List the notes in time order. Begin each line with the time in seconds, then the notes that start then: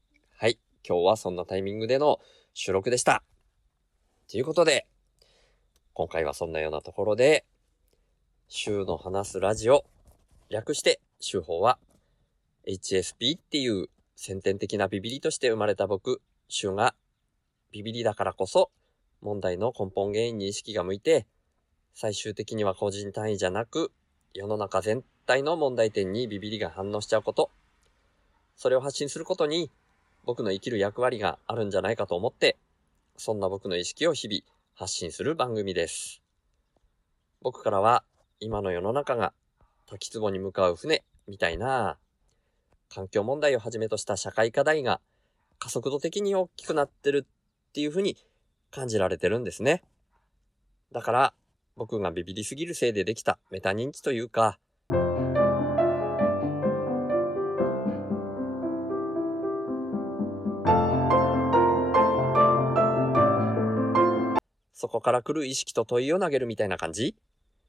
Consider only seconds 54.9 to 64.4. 54.91 F2 C5
55.17 C3
55.35 G#3 D5
55.59 D4
55.78 F4 E5
56.00 G#4
56.19 G2 D5
56.42 D3
56.62 G3 C5
56.87 B3
57.10 F4 D5
57.36 G4
57.58 C2 C5
57.85 G2
58.10 G3
58.37 C4
58.62 E4
58.90 G4
59.16 E4
59.43 G4
59.68 C4
59.93 G3
60.19 G2
60.45 G3
60.65 F1 F2 A4 F5 A5
60.91 C3
61.10 A3 C5 C6
61.33 C4
61.53 F4 A#4 A#5
61.75 C4
61.94 A3 C5 A5 C6
62.17 C3
62.35 A3 D5 D6
62.57 C3
62.76 A3 E5 E6
62.97 C3
63.15 A1 D5 D6
63.37 A2
63.57 A3
63.76 C4
63.95 F4 C5 C6
64.17 C4
64.36 A5